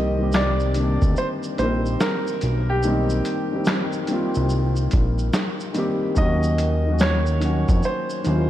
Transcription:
Already playing: C2 D#3 G3 A#3 C4 G4 D#5
0.17 D#3 G3 A#3
0.21 C4 G4
0.32 D5, snare, clap, shaker
0.60 shaker
0.74 D3 G3 A#3, closed hi-hat, shaker
0.79 D#3 C4 D4
1.02 D2, kick, shaker
1.16 C5, shaker
1.43 shaker
1.57 A#1 D#3 G3 A#3 C4 C5, closed hi-hat, shaker
1.63 A#4
1.86 shaker
2.00 A#4, snare, clap, shaker
2.27 shaker
2.41 B1, closed hi-hat, shaker
2.70 G4
2.83 D#3 G3, shaker
2.87 A#3 C4 D#4
3.10 shaker
3.25 closed hi-hat, shaker
3.52 D#3 G3 A#3
3.56 C4 D#4
3.65 snare, clap, shaker
3.92 shaker
4.06 D#3 G3 A#3, closed hi-hat, shaker
4.11 C4 F4
4.34 C2, shaker
4.49 shaker
4.76 shaker
4.91 A#1, kick, closed hi-hat, shaker
5.18 shaker
5.33 snare, clap, shaker
5.60 shaker
5.73 D#3 G3 A#3, closed hi-hat, shaker
5.77 C4 G4
6.15 D#2 D#3 F#3 A#3 D#5, kick, shaker
6.19 C#4 F#4
6.43 shaker
6.58 closed hi-hat, shaker
6.85 D#3 F#3 A#3
6.90 C#4 F#4
6.99 C#5, snare, clap, shaker
7.26 shaker
7.39 D#3 F#3 A#3, closed hi-hat, shaker
7.43 C#4 F#4
7.68 F2, kick, shaker
7.83 C5, shaker
8.10 shaker
8.23 D#2 D#3 F#3 A#3, closed hi-hat, shaker
8.27 C#4 E4
8.35 F4

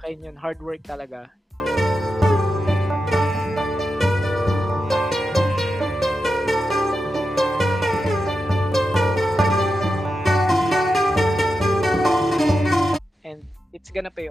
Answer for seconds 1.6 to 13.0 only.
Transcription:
Already playing: D2 A2 D3
1.66 A#4
1.77 A4, tabla tin, tabla ge
1.88 A2
2.22 G4, tabla na, tabla ge
2.46 D3
2.67 D5, tabla tin, tabla ge
2.90 tabla na
3.02 D3
3.07 A#4
3.11 A4, tabla na, tabla ge
3.35 tabla te
3.46 tabla ge
3.56 D2 D5, tabla na
3.79 D5
4.00 A#4, tabla tin, tabla ge
4.18 A2
4.23 D5
4.47 D5, tabla tin, tabla ge
4.70 tabla na
4.75 D3
4.90 C5, tabla na
5.11 A#4
5.31 D3 C5
5.36 tabla tin, tabla ge
5.58 A#4
5.81 D5, tabla tin
5.87 D2
6.02 C5
6.24 A#4, tabla tin
6.45 A2 A4, tabla na
6.70 G4, tabla na
6.93 D5
7.04 D3
7.14 D5, tabla tin
7.37 C5, tabla na
7.58 D3 A#4, tabla tin, tabla ge
7.82 A4, tabla na
7.93 tabla ke
8.04 G4, tabla tin, tabla ge
8.14 D2
8.27 D5, tabla na
8.49 D5, tabla na, tabla ge
8.72 A2 C5, tabla te
8.94 A#4, tabla na, tabla ge
9.16 A4, tabla te
9.29 D3
9.38 A2 G4, tabla na, tabla ge
9.44 A4
9.50 G4
9.58 D5
9.81 D5, tabla tin, tabla ge
9.94 D3
10.05 tabla na
10.25 F#4, tabla na, tabla ge
10.49 D3 E4, tabla te
10.61 tabla ge
10.71 F#4, tabla na
10.95 G4
11.08 D2
11.16 A4, tabla tin, tabla ge
11.38 A4
11.60 A2 G4, tabla tin, tabla ge
11.83 F#4, tabla na
11.94 tabla ke
12.05 E4, tabla na
12.19 D3
12.31 E4
12.38 D4
12.49 tabla tin, tabla ge
12.65 F#4
12.72 E4
12.76 D3
12.93 D4, tabla tin

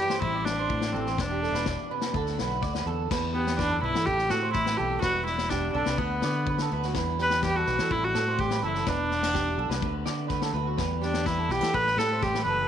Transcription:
Already playing: E3 G3 D4 G4
0.00 G2
0.10 C5, snare
0.21 A1 A2 E3 G3 E4, kick
0.26 C4
0.35 D5
0.45 C4 D4, snare
0.59 C5
0.69 A2 G4, kick
0.81 snare
0.87 D4
0.92 A1 E3 C4 A4
1.06 C5, snare
1.18 E1 E2 D4 G4, muted clean electric guitar stroke, kick, snare
1.32 G4
1.43 D4 A4, snare
1.52 E1 B4, snare
1.66 B2 D5, kick, snare
1.91 C3 B4
2.01 snare
2.14 D2 D3 F#4 A4, kick
2.26 snare
2.39 B1 F#4 B4, snare
2.62 D2 F#4 D5, kick, snare
2.75 B4, snare
2.86 E2 A4, muted steel-string acoustic guitar stroke
3.11 E2 D4 G4 B4, muted steel-string acoustic guitar stroke, kick, snare, crash
3.34 B3 D4 G4
3.47 snare
3.58 F#2 D4 B4, kick, snare
3.71 A4
3.81 B1 G2 E4 B4
3.94 E3 A4, snare
4.06 A1 A2 C4 G4, muted steel-string acoustic guitar stroke, kick
4.18 snare
4.30 A2 C4 F#4 A4, snare
4.42 C5
4.53 E3 G3 E4, kick, snare
4.66 B4, snare
4.77 B1 C4 G4 A4
4.90 A4
5.01 E1 G3 D4 F#4 B4, muted steel-string acoustic guitar stroke, kick, snare
5.26 D4 E4, snare
5.38 snare
5.49 B2 D4 G4, kick, snare
5.73 B1 C3 D4 A4
5.86 C2 B4, snare
5.97 D2 D3 B3 F#4, kick
6.22 D3 F#4 D5, snare
6.46 B3 B4, muted steel-string acoustic guitar stroke, kick
6.58 A4, snare
6.72 D2 F#4 B4
6.82 F#4, snare
6.94 E2 G3 D4 E4 B4, kick, snare
7.18 D4 G4 B4, snare
7.30 snare
7.42 E3 G3 G4 B4, kick, snare
7.56 F#4 A4
7.66 B1 D4 B4, snare
7.78 E3 A4, snare
7.90 A1 A2 G3 C4 E4, kick
8.04 F#4
8.14 A2 C4 A4, snare
8.28 C5
8.39 E3 G3 G4, kick
8.51 B4, snare
8.62 F#1 C4 E4 A4
8.75 A4, snare
8.86 E1 E2 G3 D4 G4 B4, kick, snare
9.11 B3, snare
9.23 D4, snare
9.34 B2 G4, kick, snare
9.58 B1 A4, muted steel-string acoustic guitar stroke
9.69 C2 B4, snare
9.82 D2 D3 B3 F#4, kick
10.06 D3 F#4 D5, snare
10.28 A3 B3 B4, kick, snare
10.42 A4, snare
10.53 D2 F#4 B4
10.67 F#4
10.77 E2 G3 D4 B4, kick, snare
10.82 G4
11.02 D4 G4, snare
11.14 snare
11.26 E3 G3 E4 B4, kick, snare
11.39 A4
11.49 B1 B3 G4 B4, snare
11.61 E3 D4 A4, snare
11.73 A1 A2 G3 C4 G4 B4, kick
11.87 snare
11.97 A2 C4 A4, snare
12.13 C5
12.22 E3 G3 G4, kick, snare
12.35 B4, snare
12.44 F#1 C4 B4
12.49 A4
12.60 A4

